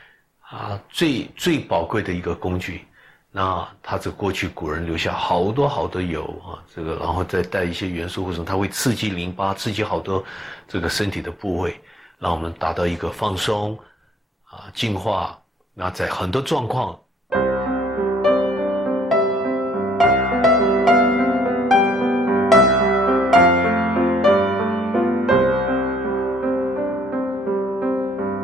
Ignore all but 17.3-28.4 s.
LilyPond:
<<
  \new Staff \with { instrumentName = "Grand piano" } { \time 3/4 \key c \major \tempo 4 = 67 c''4 d''4 e''4 | f''8 e''8 f''4 g''4 | e''4 f''4 d''4 | c''2 r4 | }
  \new Staff \with { instrumentName = "Grand piano" } { \time 3/4 \key c \major \tuplet 3/2 { c,8 c'8 g8 c'8 d'8 c'8 g8 c'8 g,8 } | \tuplet 3/2 { c,8 b8 g8 b8 c'8 b8 g8 b8 g,8 } | \tuplet 3/2 { c,8 g8 <c' g'>8 f,8 a8 <c' f'>8 g,8 a8 <b f'>8 } | \tuplet 3/2 { c,8 c'8 g8 c'8 d'8 c'8 g8 c'8 g,8 } | }
>>